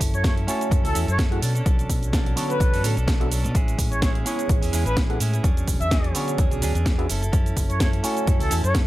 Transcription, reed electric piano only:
0.47 A3 E4 F#4 C#5 G#5
1.31 A3 E4 F#4 G#4 F#5
2.36 D3 B3 F#4 A4 C#5
3.20 B3 D4 F#4 A4 E5
4.25 B3 E4 G#4 C#5
5.09 B3 E4 G#4 A4 F#5
6.14 D3 B3 F#4 G#4 C#5
6.98 B3 D4 F#4 G#4 E5
8.03 A3 E4 F#4 C#5 G#5

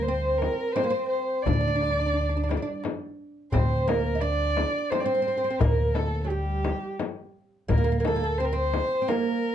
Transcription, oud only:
0.08 C4
0.76 C4
0.84 A#3
0.90 C4
1.47 D4
1.53 D4
1.61 D4
1.68 D4
1.76 D4
1.83 D4
1.91 D4
2.00 D4
2.06 D4
2.14 D4
2.21 D4
2.29 D4
2.37 D4
2.44 D4
2.50 D4
2.57 D4
2.62 D4
3.53 C4
3.88 A#3
4.15 D#4
4.21 D4
4.92 C4
5.06 C4
5.15 C4
5.22 C4
5.28 C4
5.37 C4
5.44 C4
5.50 C4
5.61 A#3
6.24 F#3
6.30 G3
7.68 A#3
7.78 A#3
7.84 A#3
7.92 A#3
8.00 A#3
8.07 A#3
8.16 A#3
8.24 A#3
8.40 C4
8.53 C4
9.02 C4
9.08 A#3

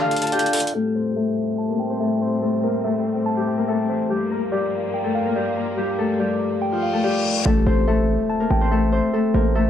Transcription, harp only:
Already playing: G4 A4 G5 A5
0.01 F4 F5
0.22 A4 A5
0.33 G4 G5
0.75 A3 A4
0.96 C4 C5
1.16 A3 A4
1.69 A#3 A#4
1.90 C4 C5
2.00 A3 A4
2.21 C4 C5
2.42 A3 A4
2.63 A#3 A#4
2.85 A3 A4
3.37 G3 G4
3.58 A#3 A#4
3.68 A3 A4
3.89 E3 E4
4.10 G3 G4
4.31 A#3 A#4
4.52 G3 G4
5.04 A3 A4
5.25 A#3 A#4
5.36 G3 G4
5.57 A#3 A#4
5.78 G3 G4
5.99 A3 A4
6.20 G3 G4
6.72 F3 F4
6.93 A3 A4
7.04 G3 G4
7.46 A3 A4
7.67 C4 C5
7.88 A3 A4
8.40 A#3 A#4
8.61 C4 C5
8.72 A3 A4
8.92 C4 C5
9.13 A3 A4
9.34 A#3 A#4
9.55 A3 A4

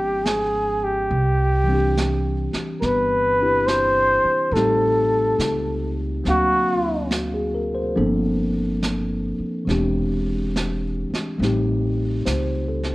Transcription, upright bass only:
Already playing: G#1
1.11 C2
2.54 muted upright bass stroke
2.82 G1
4.24 muted upright bass stroke
4.51 A1
5.39 C#2
6.26 D2
7.97 G1
9.39 muted upright bass stroke
9.67 E1
11.10 muted upright bass stroke
11.39 A1
12.26 C#2

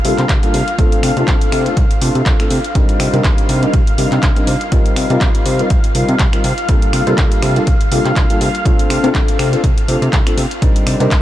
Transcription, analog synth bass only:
0.05 C3
0.18 C3
0.29 C2
0.54 C3
0.78 C2
1.03 C3
1.17 C3
1.28 C2
1.52 C3
1.77 C2
2.02 C3
2.15 C3
2.26 C2
2.51 C3
2.75 C2
3.00 C3
3.13 C3
3.24 C2
3.49 C3
3.74 C2
3.98 C3
4.12 C3
4.23 C2
4.47 C3
4.72 C2
4.97 C3
5.10 C3
5.21 C2
5.46 C3
5.70 C2
5.95 C3
6.09 C3
6.20 C2
6.44 C3
6.69 C2
6.93 C3
7.07 C3
7.18 C2
7.42 C3
7.67 C2
7.92 C3
8.05 C3
8.16 C2
8.41 C3
8.65 C2
8.90 C3
9.04 C3
9.15 C2
9.39 C3
9.64 C2
9.88 C3
10.02 C3
10.13 C2
10.37 C3
10.62 C2
10.87 C3
11.00 C3
11.11 C2

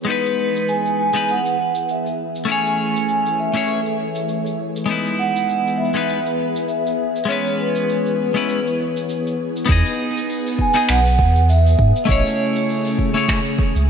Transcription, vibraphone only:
0.09 B4
0.69 G#5
0.99 G#5
1.30 F#5
1.91 E5
2.51 G#5
3.40 E5
5.19 F#5
5.78 E5
6.68 E5
7.28 C#5
7.58 B4
10.61 G#5
10.90 F#5
11.49 E5
12.03 D#5
12.10 C#5

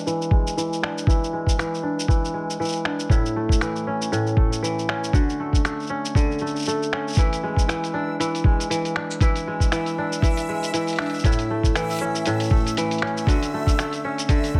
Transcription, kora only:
Already playing: G#3 D4 E4
0.07 E3
0.31 G#3
0.57 E3
0.82 D4
1.08 E3 E4
1.33 G#3
1.59 E3
1.83 D4
2.08 E3
2.34 G#3
2.60 E3
2.85 D4
3.10 A2 E4
3.36 A3
3.62 E3
3.87 C#4
4.12 A2
4.37 A3
4.63 E3
4.89 C#4
5.14 D3 F#4
5.40 A3
5.65 A3
5.90 C#4
6.16 D3
6.41 A3
6.67 A3
6.93 C#4
7.18 E3 E4
7.43 G#3
7.69 E3
7.94 D4
8.20 E3
8.45 G#3
8.70 E3
8.96 D4
9.21 E3 E4
9.47 G#3
9.72 E3
9.98 D4
10.23 E3
10.49 G#3
10.74 E3
10.99 D4
11.25 A2 E4
11.51 A3
11.76 E3
12.01 C#4
12.27 A2
12.52 A3
12.78 E3
13.02 C#4
13.28 D3 F#4
13.54 A3
13.80 A3
14.05 C#4
14.30 D3
14.55 A3

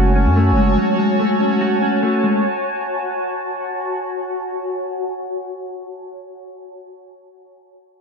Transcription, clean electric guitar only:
Already playing: F#3 G#3 A3 C#4 F#4
0.16 C#4
0.36 A3
0.57 G#3
0.78 F#3
0.99 G#3
1.19 A3
1.40 C#4
1.61 F#4
1.82 C#4
2.03 A3
2.24 G#3

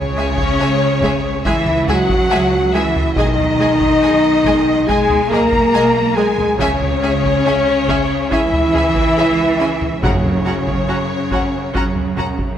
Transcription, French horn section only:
Already playing: C#4
1.45 E4
1.88 F#4
2.75 E4
3.17 D#4
4.88 G#4
5.31 A#4
6.16 G#4
6.59 C#4
8.30 E4
10.02 C#4

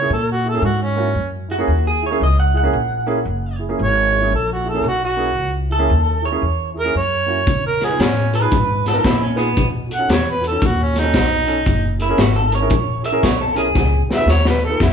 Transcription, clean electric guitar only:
1.51 F#4
1.87 G#4
2.06 C#5
2.23 D#5
2.40 F#5
2.57 F#5
5.72 A4
6.25 C#5
8.35 B4
8.88 A4
9.05 E4
9.21 C#4
9.37 B3
12.02 E4
12.20 F#4
12.36 A4
12.55 C#5
13.06 E5
13.23 C#5
13.41 A4
13.57 G#4

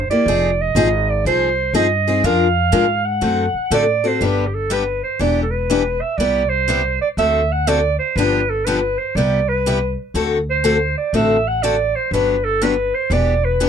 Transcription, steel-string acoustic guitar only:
0.11 A#3 E4 G4
0.28 F3 C4 D#4 G#4
0.76 F3 C4 D#4 G#4
1.26 F3 C4 D#4 G#4
1.74 F3 C4 D#4 G#4
2.08 C4 D#4 G#4
2.24 F3 G#3 D4 F4 A#4
2.72 F3 G#3 D4 F4 A#4
3.21 D3 A3 C4 F#4 A4
3.71 D3 A3 C4 F#4 A4
4.04 C4 F#4 A4
4.21 D3 G3 B3 D4 G4
4.70 D3 G3 B3 D4 G4
5.19 E3 B3 D4 G4
5.70 E3 B3 D4 G4
6.20 C3 G3 B3 E4 G4
6.68 C3 G3 B3 E4 G4
7.18 D3 A3 C4 F#4 A4
7.67 D3 A3 C4 F#4 A4
8.17 D3 F3 B3 D4 G4
8.67 D3 F3 B3 D4 G4
9.17 C3 G3 B3 E4 G4
9.66 C3 G3 B3 E4 G4
10.15 D3 A3 C4 F#4 A4
10.64 D3 A3 C4 F#4 A4
11.14 D3 A3 C4 F#4 A4
11.63 D3 A3 C4 F#4 A4
12.13 D3 F#3 B3 D4 G4
12.61 D3 F#3 B3 D4 G4
13.11 E3 B3 D4 G4
13.60 E3 B3 D4 G4

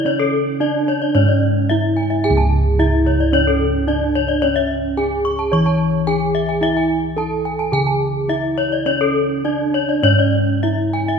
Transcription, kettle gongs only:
Already playing: C#3
0.05 C#4
0.60 D4
1.15 G#2
1.70 D4
2.25 G#4
2.30 C#2
2.80 D4
3.89 D4
4.44 C#4
4.98 D4
5.53 E3
6.07 D4
6.61 E4
7.17 D4
7.73 C#3
8.28 D4
8.86 C#4
9.44 D4
10.03 G#2
10.63 D4

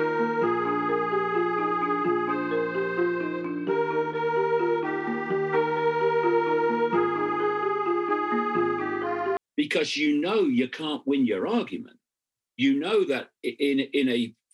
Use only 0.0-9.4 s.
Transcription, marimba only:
Already playing: D#4
0.19 A#3
0.42 F4
0.65 D4
0.89 A#4
1.12 G4
1.35 F4
1.58 D#4
1.82 D4
2.04 F4
2.28 D4
2.51 A#4
2.75 G4
2.97 F4
3.20 D#4
3.44 D4
3.67 G4
3.90 D#4
4.13 A#4
4.36 G4
4.59 F4
4.83 D#4
5.07 A#3
5.30 G4
5.54 D#4
5.77 A#4
6.01 G4
6.23 F4
6.46 D#4
6.69 A#3
6.93 F4
7.16 D#4
7.40 G#4
7.63 G4
7.86 F4
8.08 D#4
8.31 A#3
8.55 F4
8.79 D#4
9.02 G#4
9.26 G4

